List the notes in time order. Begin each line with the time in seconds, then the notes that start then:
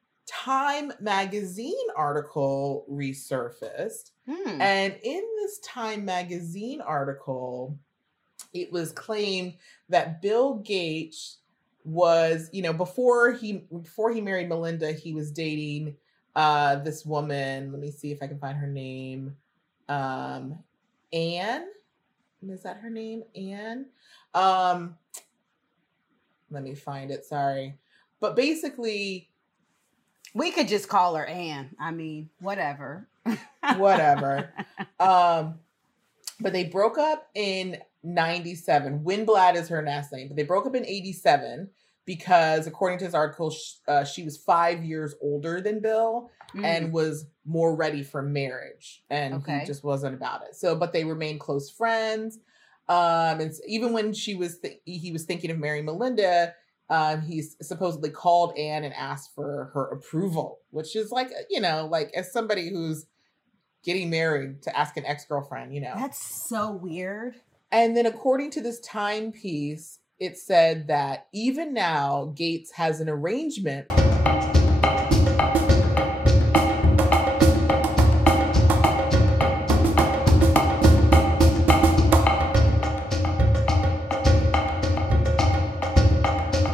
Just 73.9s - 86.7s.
73.97 bombo low, cowbell, djembe slap, djembe bass, low conga, shekere
74.12 bombo rim, djembe slap, shekere
74.26 bombo rim, cowbell, high conga, djembe tone
74.40 high conga, shekere
74.54 bombo rim, bombo low, cowbell, djembe bass, low conga, shekere
74.68 bombo rim, djembe slap, djembe tone
74.83 bombo rim, cowbell, high conga, shekere
74.97 cowbell, djembe slap, shekere
75.11 bombo rim, bombo low, djembe tone, high conga, low conga, djembe bass, shekere
75.26 bombo rim, cowbell, djembe slap, high conga, shekere
75.39 bombo rim, high conga
75.55 bombo rim, cowbell, djembe tone, high conga
75.69 bombo low, cowbell, high conga, djembe bass, low conga, shekere
75.83 djembe slap
75.97 bombo rim, cowbell, high conga, djembe tone
76.25 bombo low, cowbell, djembe bass, low conga, shekere
76.41 djembe slap, djembe tone
76.54 bombo rim, cowbell, high conga, djembe tone, shekere
76.69 cowbell
76.83 bombo low, djembe tone, high conga, djembe bass, low conga
76.98 cowbell, djembe slap
77.12 bombo rim, djembe slap
77.26 bombo rim, cowbell, djembe tone
77.40 bombo low, cowbell, high conga, djembe tone, djembe bass, low conga, shekere
77.55 djembe slap
77.69 bombo rim, cowbell, djembe tone, high conga
77.84 djembe slap
77.97 bombo low, cowbell, djembe slap, djembe bass, low conga, shekere
78.12 djembe slap
78.26 bombo rim, cowbell, djembe tone, high conga, shekere
78.41 cowbell
78.54 bombo low, high conga, djembe tone, low conga, djembe bass, shekere
78.70 cowbell, djembe slap
78.84 bombo rim, djembe slap, high conga
78.98 bombo rim, cowbell, djembe tone
79.11 bombo low, cowbell, high conga, low conga, djembe bass, shekere
79.28 djembe slap
79.41 bombo rim, cowbell, high conga, djembe tone
79.68 bombo low, cowbell, djembe slap, low conga, djembe bass, shekere
79.84 djembe slap, djembe tone
79.98 bombo rim, cowbell, djembe slap, high conga, shekere
80.14 cowbell
80.27 bombo low, djembe slap, djembe tone, high conga, djembe bass, low conga, shekere
80.41 cowbell, djembe slap, djembe tone
80.56 bombo rim, djembe slap, high conga
80.69 bombo rim, cowbell, djembe tone
80.83 bombo rim, bombo low, cowbell, djembe tone, djembe bass, low conga, shekere
80.98 djembe slap
81.12 bombo rim, cowbell, djembe slap, djembe tone, high conga
81.27 djembe slap, high conga
81.40 bombo rim, bombo low, cowbell, djembe tone, djembe bass, shekere
81.55 djembe slap, djembe tone, shekere
81.68 bombo rim, cowbell, djembe tone, high conga, shekere
81.83 cowbell, djembe tone
81.98 bombo low, djembe slap, djembe tone, djembe bass, low conga, shekere
82.12 cowbell, djembe slap, low conga
82.27 bombo rim, high conga
82.40 bombo rim, cowbell, high conga, djembe tone
82.54 bombo rim, bombo low, cowbell, low conga, djembe bass, shekere
82.69 high conga
82.83 bombo rim, cowbell, djembe tone, shekere
82.98 djembe slap
83.11 bombo rim, cowbell, djembe bass, shekere
83.25 bombo rim, djembe slap, high conga, djembe tone
83.39 bombo low, cowbell, high conga, low conga
83.55 cowbell, djembe slap, shekere
83.68 bombo rim, djembe tone, high conga, djembe bass, shekere
83.83 cowbell, high conga
84.11 bombo rim, cowbell, djembe slap, djembe tone, shekere
84.25 bombo rim, bombo low, cowbell, low conga, djembe bass, shekere
84.40 high conga
84.54 bombo rim, cowbell, djembe tone, shekere
84.68 djembe slap
84.82 bombo rim, cowbell, djembe bass, shekere
84.96 bombo rim, djembe slap, high conga, djembe tone
85.10 bombo low, cowbell, high conga, low conga
85.25 cowbell, djembe slap, shekere
85.39 bombo rim, high conga, djembe tone, djembe bass, shekere
85.53 cowbell, high conga
85.82 bombo rim, cowbell, djembe slap, djembe tone, shekere
85.96 bombo rim, bombo low, cowbell, low conga, djembe bass, shekere
86.10 high conga
86.24 bombo rim, cowbell, djembe tone, shekere
86.39 djembe slap
86.53 bombo rim, cowbell, djembe bass, shekere
86.66 bombo rim, djembe slap, djembe tone, high conga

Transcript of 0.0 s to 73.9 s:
Time magazine article resurfaced. Hmm. And in this Time magazine article, it was claimed that Bill Gates was, you know, before he before he married Melinda, he was dating uh this woman. Let me see if I can find her name. Um Ann. Is that her name? Ann? Um let me find it, sorry. But basically, We could just call her Ann. I mean, whatever. whatever. um, but they broke up in 97. Winblad is her last name, but they broke up in 87 because, according to this article, sh- uh, she was five years older than Bill Mm. and was more ready for marriage. And Okay. he just wasn't about it. So, but they remained close friends. Um, and even when she was, th- he was thinking of marrying Melinda, um, he s- supposedly called Ann and asked for her approval, which is like, you know, like as somebody who's getting married to ask an ex girlfriend, you know. That's so weird. And then, according to this timepiece, it said that even now, Gates has an arrangement